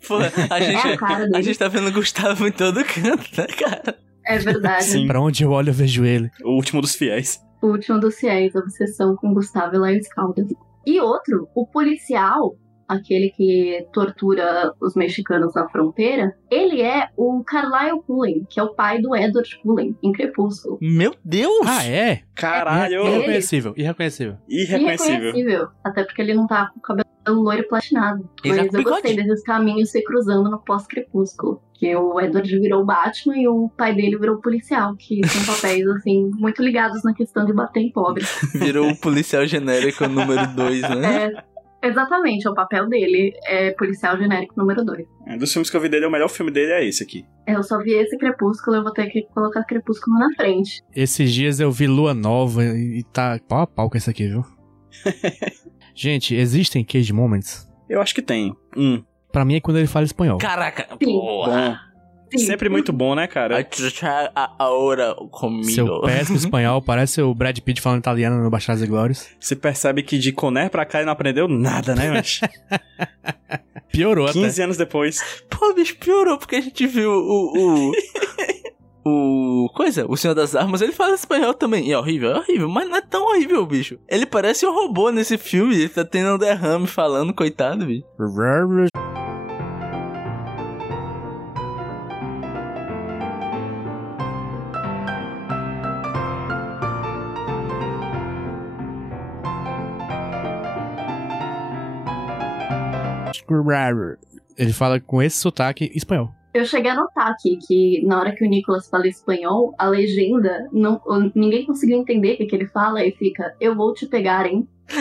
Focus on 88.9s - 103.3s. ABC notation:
X:1
M:4/4
L:1/8
Q:"Swing" 1/4=183
K:F
V:1 name="Grand piano"
[cc'] [Gg]2 [Aa]2 [Ff] [Gg] [Ff]- | [Ff] [Gg] [Aa] [Aa] [Bb]3 z | [=B=b] [Ff]2 [Gg]2 [Ee] [Ff] [Ee]- | [Ee] [Ff] [Gg] [Gg] [Aa]3 z |
[cc']3 [ee']2 [gg']3 | [ee']2 [ee'] [dd'] [cc']2 [ff']2 | [dd'] [Aa]2 [Bb] [Aa] [cc'] [Bb] [Gg] | [Ff]6 z2 |
[ac'] [cg]2 [fa] [_eg] [df] [eg] [df]- | [df] [eg] [fa] [fa] [fb]3 z | [^g=b] [df] [fg] [e=g] [df] [ce] [df] [ce] |]
V:2 name="Grand piano" clef=bass
[F,,,F,,]2 [A,CF]2 [F,,,F,,]2 [F,C_E]2 | [B,,,B,,]2 [F,B,D]2 [F,,,F,,]2 [F,B,D]2 | [=B,,,=B,,]2 [F,^G,D]2 [C,,C,]2 [E,_B,D]2 | [F,,A,]2 [G,,B,]2 [A,,C]2 [B,,D]2 |
[C,,C,]2 [E,B,C]2 [G,,,G,,]2 [E,B,C]2 | [C,,C,]2 [G,B,C]2 [F,,,F,,]2 [F,A,C]2 | [B,,,B,,]2 [F,B,D]2 [C,,C,F,A,C]2 [C,,C,E,G,C]2 | [F,,,F,,]2 [F,A,C]2 [C,,C,]2 [E,,,E,,]2 |
[F,,,F,,]2 [F,A,C]2 [F,,,F,,]2 [F,A,_E]2 | [B,,D]2 [C,E]2 [D,F]2 [C,E]2 | [=B,,,=B,,]2 [F,^G,D]2 [C,,C,]2 [=G,_B,D]2 |]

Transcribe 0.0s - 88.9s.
Pô, a gente, É a cara a dele. gente tá vendo o Gustavo em todo canto, né, cara? É verdade. Sim. Pra onde eu olho, eu vejo ele. O último dos fiéis. O último dos fiéis, a obsessão com Gustavo e Laís Caldas. E outro, o policial, aquele que tortura os mexicanos na fronteira, ele é o Carlyle Cullen, que é o pai do Edward Cullen, em Crepúsculo. Meu Deus! Ah, é? Caralho! É. Irreconhecível, irreconhecível. Irreconhecível. Irreconhecível. Até porque ele não tá com o cabelo loiro e platinado. Ele tá Mas eu gostei desses caminhos se cruzando no pós-crepúsculo. Que o Edward virou o Batman e o pai dele virou o policial, que são papéis, assim, muito ligados na questão de bater em pobre. Virou o policial genérico número 2, né? É, exatamente, é o papel dele, é policial genérico número 2. É, dos filmes que eu vi dele, o melhor filme dele é esse aqui. Eu só vi esse Crepúsculo, eu vou ter que colocar Crepúsculo na frente. Esses dias eu vi Lua Nova e tá pau a pau com esse aqui, viu? Gente, existem Cage Moments? Eu acho que tem. Um. Pra mim é quando ele fala espanhol. Caraca, Sim. porra. Sim. Sempre muito bom, né, cara? Achar a hora Seu comigo. péssimo espanhol parece o Brad Pitt falando italiano no Bastardos e Glórias. Você percebe que de Conner pra cá ele não aprendeu nada, né, mas Piorou 15 anos depois. Pô, bicho, piorou porque a gente viu o. O. o. Coisa, o Senhor das Armas, ele fala espanhol também. E é horrível, é horrível, mas não é tão horrível, bicho. Ele parece um robô nesse filme, ele tá tendo um derrame falando, coitado, bicho.